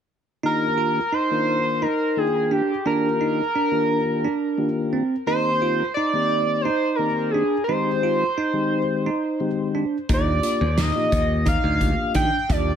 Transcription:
0.43 1.00 D#3 medium
0.43 1.00 A#3 medium
0.43 1.00 D4 medium
0.43 0.66 D#4 medium
0.43 1.00 F4 medium
0.43 1.01 G4 medium
0.43 1.15 A#4 loud
0.78 1.00 F4 medium
1.13 1.57 D#4 medium
1.13 1.84 C5 loud
1.31 1.87 D#3 medium
1.31 1.87 A#3 medium
1.31 1.87 D4 medium
1.31 1.87 F4 medium
1.31 1.87 A#4 medium
1.82 2.26 D#4 medium
1.82 2.19 A#4 medium
2.16 2.62 D#3 medium
2.16 2.62 A#3 medium
2.16 2.62 D4 medium
2.16 2.62 F4 medium
2.16 2.53 G#4 medium
2.16 2.62 G5 medium
2.51 2.73 D4 medium
2.51 2.86 G4 medium
2.85 3.42 D#3 medium
2.85 3.42 A#3 medium
2.85 3.08 D4 medium
2.85 3.42 D4 medium
2.85 3.42 F4 medium
2.85 3.42 G4 medium
2.85 4.89 A#4 medium
3.21 3.43 D#4 medium
3.55 3.99 D4 medium
3.71 4.28 D#3 medium
3.71 4.28 A#3 medium
3.71 4.28 D4 medium
3.71 4.28 F4 medium
3.71 4.28 G4 medium
4.24 4.68 D4 medium
4.58 5.03 D#3 medium
4.58 5.03 A#3 medium
4.58 5.03 D4 medium
4.58 5.03 F4 medium
4.58 5.03 G4 medium
4.93 5.15 C4 medium
5.26 5.83 D#3 medium
5.26 5.83 A#3 medium
5.26 5.83 C4 medium
5.26 5.83 D#4 medium
5.26 5.49 D#4 medium
5.26 5.83 G4 medium
5.26 5.92 C5 loud
5.62 5.84 F4 medium
5.94 6.40 D#4 medium
5.94 6.63 D5 loud
6.13 6.69 D#3 medium
6.13 6.69 A#3 medium
6.13 6.70 C4 medium
6.13 6.70 D#4 medium
6.13 6.70 G4 medium
6.61 6.97 C5 medium
6.65 7.09 D#4 medium
6.95 7.44 D#3 medium
6.95 7.44 A#3 medium
6.95 7.44 C4 medium
6.95 7.32 A#4 medium
6.99 7.44 D#4 medium
6.99 7.44 G4 medium
7.30 7.56 D4 medium
7.30 7.64 G#4 medium
7.64 8.24 D#3 medium
7.64 8.24 G#3 medium
7.64 8.24 C4 medium
7.64 9.69 C5 medium
7.69 8.24 D#4 medium
7.69 7.91 D#4 medium
7.69 8.25 G4 medium
8.03 8.25 F4 medium
8.38 8.81 D#4 medium
8.53 9.10 D#3 medium
8.53 9.10 G#3 medium
8.53 9.10 C4 medium
8.53 9.10 D#4 medium
8.53 9.10 G4 medium
9.06 9.50 D#4 medium
9.40 9.85 D#3 medium
9.40 9.85 G#3 medium
9.40 9.85 C4 medium
9.40 9.85 D#4 medium
9.40 9.85 G4 medium
9.75 9.97 D4 medium
10.09 10.39 D#2 medium
10.09 10.65 A#3 medium
10.09 10.65 D4 medium
10.09 10.31 D#4 medium
10.09 10.66 F4 medium
10.09 10.66 G4 medium
10.09 kick medium
10.09 closed hi-hat medium
10.13 10.82 D5 medium
10.43 10.65 F4 medium
10.43 closed hi-hat soft
10.61 10.90 D#2 medium
10.77 11.21 D#4 medium
10.77 11.48 D#5 medium
10.77 snare medium
10.77 closed hi-hat medium
10.95 11.51 A#3 medium
10.95 11.51 D#4 medium
10.95 11.51 F4 medium
10.95 11.51 G4 medium
11.12 11.56 D#2 medium
11.12 kick medium
11.12 closed hi-hat soft
11.46 11.90 D#4 medium
11.46 12.12 F5 medium
11.46 kick medium
11.46 closed hi-hat medium
11.64 11.93 D2 medium
11.81 12.26 A#3 medium
11.81 12.26 D4 medium
11.81 12.26 F4 medium
11.81 12.26 G4 medium
11.81 kick medium
11.81 closed hi-hat soft
12.15 12.30 D#3 medium
12.15 12.37 D4 medium
12.15 12.52 G5 loud
12.15 kick medium
12.15 closed hi-hat soft
12.49 12.76 D#2 medium
12.49 12.76 A#3 medium
12.49 12.76 D4 medium
12.49 12.71 D4 medium
12.49 12.76 F4 medium
12.49 12.76 G4 medium
12.49 12.76 D5 medium
12.49 kick medium
12.49 closed hi-hat medium

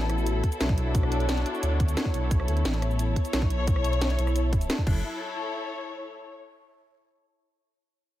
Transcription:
0.00 0.42 A1 medium
0.00 4.83 B3 medium
0.00 4.85 E4 medium
0.00 2.28 F#4 medium
0.00 4.87 A4 medium
0.00 0.34 B4 medium
0.00 4.83 C#5 medium
0.00 closed hi-hat soft
0.10 cross-stick soft
0.10 closed hi-hat medium
0.18 shaker soft
0.27 closed hi-hat medium
0.27 shaker medium
0.44 kick medium
0.44 closed hi-hat medium
0.52 closed hi-hat soft
0.52 shaker medium
0.60 1.44 B1 loud
0.60 2.87 D4 medium
0.60 snare loud
0.60 closed hi-hat medium
0.60 shaker medium
0.69 kick loud
0.78 closed hi-hat medium
0.95 kick loud
0.95 closed hi-hat medium
0.95 shaker medium
1.03 cross-stick soft
1.12 closed hi-hat medium
1.20 closed hi-hat soft
1.29 snare loud
1.29 closed hi-hat medium
1.29 shaker medium
1.37 closed hi-hat soft
1.46 closed hi-hat medium
1.54 shaker soft
1.63 1.96 D2 medium
1.63 closed hi-hat loud
1.63 shaker medium
1.80 kick loud
1.80 closed hi-hat medium
1.88 closed hi-hat soft
1.88 shaker medium
1.97 snare loud
1.97 closed hi-hat medium
1.97 shaker medium
2.05 kick medium
2.14 2.30 B1 medium
2.14 closed hi-hat medium
2.31 2.47 B1 loud
2.31 4.84 E4 medium
2.31 kick loud
2.31 closed hi-hat medium
2.31 shaker medium
2.40 cross-stick soft
2.48 2.64 D2 loud
2.48 closed hi-hat medium
2.57 closed hi-hat soft
2.65 3.15 A1 medium
2.65 snare loud
2.65 closed hi-hat medium
2.65 shaker medium
2.74 4.87 C#5 medium
2.74 closed hi-hat soft
2.82 cross-stick soft
2.82 closed hi-hat medium
2.91 shaker soft
2.99 closed hi-hat loud
2.99 shaker medium
3.16 kick medium
3.16 closed hi-hat medium
3.25 closed hi-hat soft
3.25 shaker medium
3.33 4.17 B1 loud
3.33 snare loud
3.33 closed hi-hat medium
3.33 shaker medium
3.42 kick loud
3.50 closed hi-hat medium
3.67 kick loud
3.67 closed hi-hat loud
3.67 shaker medium
3.76 cross-stick soft
3.84 closed hi-hat medium
3.84 shaker soft
3.93 closed hi-hat soft
4.01 snare loud
4.01 closed hi-hat loud
4.01 shaker medium
4.10 closed hi-hat soft
4.19 4.68 B1 loud
4.19 closed hi-hat medium
4.27 cross-stick soft
4.27 shaker soft
4.36 closed hi-hat loud
4.36 shaker medium
4.53 kick loud
4.53 closed hi-hat medium
4.53 shaker soft
4.61 closed hi-hat soft
4.61 shaker medium
4.70 snare loud
4.70 closed hi-hat loud
4.70 shaker medium
4.78 kick medium
4.86 5.03 F#1 loud
4.86 6.19 E4 medium
4.86 kick loud
4.86 crash medium
4.92 6.19 A4 medium
5.14 6.36 C#5 medium

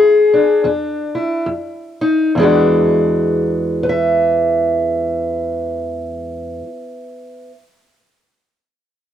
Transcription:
0.00 0.58 E2 medium
0.00 0.65 G#4 medium
0.33 0.63 D4 soft
0.64 1.41 E2 medium
0.64 1.44 D4 medium
1.15 1.47 E4 soft
1.46 2.28 F2 medium
2.01 2.32 D#4 medium
2.35 6.61 E2 medium
2.35 6.63 E3 medium
2.39 6.65 G#3 medium
2.39 3.83 D4 medium
2.39 3.89 F#4 medium
3.83 7.51 B4 medium
3.89 7.54 E5 medium

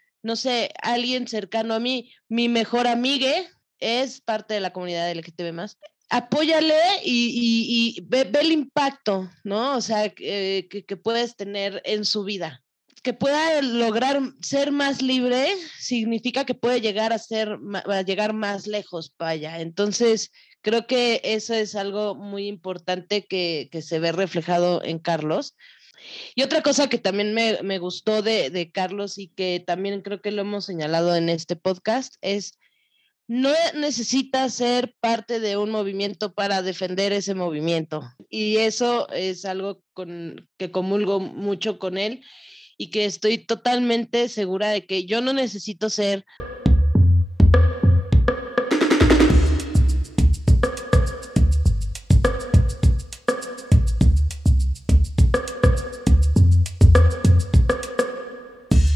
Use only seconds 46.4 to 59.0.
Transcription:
46.66 46.92 D2 medium
46.66 kick loud
46.95 47.21 F2 loud
47.40 47.66 E2 medium
47.40 kick medium
47.54 cross-stick loud
47.83 47.97 F2 medium
48.13 kick medium
48.28 cross-stick medium
48.58 cross-stick medium
48.71 snare medium
48.81 snare medium
48.91 snare medium
49.01 49.27 A1 medium
49.01 snare medium
49.10 snare loud
49.20 snare medium
49.30 49.56 D2 loud
49.30 kick loud
49.30 crash medium
49.46 shaker soft
49.60 closed hi-hat medium
49.60 shaker medium
49.75 50.01 C2 loud
49.75 shaker medium
49.89 shaker medium
50.05 shaker soft
50.18 50.32 D2 medium
50.18 kick medium
50.18 closed hi-hat medium
50.18 shaker soft
50.34 shaker medium
50.48 kick medium
50.48 shaker medium
50.63 cross-stick medium
50.63 shaker medium
50.77 closed hi-hat medium
50.77 shaker medium
50.93 kick medium
50.93 cross-stick medium
50.93 shaker medium
51.07 shaker medium
51.22 shaker medium
51.36 51.62 D2 medium
51.36 kick medium
51.36 closed hi-hat medium
51.36 shaker soft
51.52 shaker medium
51.66 51.91 G1 loud
51.66 shaker medium
51.81 shaker medium
51.95 closed hi-hat medium
51.95 shaker medium
52.10 52.36 G1 loud
52.10 kick medium
52.10 shaker medium
52.25 cross-stick loud
52.25 shaker medium
52.40 shaker soft
52.54 52.68 A1 medium
52.54 kick medium
52.54 closed hi-hat medium
52.54 shaker soft
52.69 shaker medium
52.83 kick medium
52.83 shaker medium
52.99 shaker medium
53.13 closed hi-hat medium
53.13 shaker medium
53.28 cross-stick medium
53.28 shaker medium
53.42 shaker medium
53.58 shaker medium
53.72 53.97 A1 medium
53.72 kick loud
53.72 closed hi-hat medium
53.72 shaker medium
53.87 shaker medium
54.01 54.27 D2 loud
54.01 kick loud
54.01 shaker medium
54.17 shaker medium
54.31 closed hi-hat medium
54.31 shaker medium
54.46 54.72 C2 loud
54.46 shaker medium
54.60 shaker medium
54.75 shaker soft
54.89 55.03 D2 medium
54.89 kick medium
54.89 closed hi-hat medium
54.89 shaker medium
55.04 shaker medium
55.18 kick medium
55.18 shaker medium
55.34 cross-stick medium
55.34 shaker medium
55.48 closed hi-hat medium
55.48 shaker medium
55.63 kick medium
55.63 cross-stick medium
55.63 shaker medium
55.77 shaker medium
55.93 shaker medium
56.07 56.33 D2 medium
56.07 kick medium
56.07 closed hi-hat medium
56.07 shaker medium
56.22 shaker medium
56.36 56.62 F2 loud
56.36 shaker medium
56.52 shaker medium
56.66 closed hi-hat medium
56.66 shaker medium
56.81 57.07 E2 loud
56.81 kick medium
56.81 shaker medium
56.95 cross-stick loud
56.95 shaker medium
57.11 shaker soft
57.25 57.38 F2 medium
57.25 closed hi-hat medium
57.25 shaker soft
57.40 shaker medium
57.54 kick medium
57.54 shaker medium
57.70 cross-stick medium
57.70 shaker medium
57.83 closed hi-hat medium
57.83 shaker medium
57.99 cross-stick medium
57.99 shaker medium
58.71 58.96 D2 loud
58.71 kick loud
58.71 crash loud
58.71 shaker medium
58.87 shaker medium

